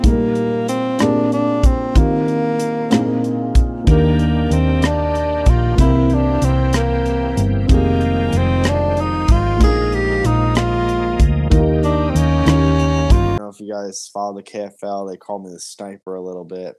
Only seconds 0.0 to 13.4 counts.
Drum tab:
HH |xxxxxx|xxxxxx|xxxxxx|xxxxxx|
SD |---r--|---r--|---r--|---r--|
BD |o----o|o----o|o----o|o-----|

HH |xxxxxx|xxxxxx|xxxxxx|
SD |---r--|---r--|---r--|
BD |o----o|o----o|o----o|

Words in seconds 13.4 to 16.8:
know if you guys follow the KFL. They call me the sniper a little bit,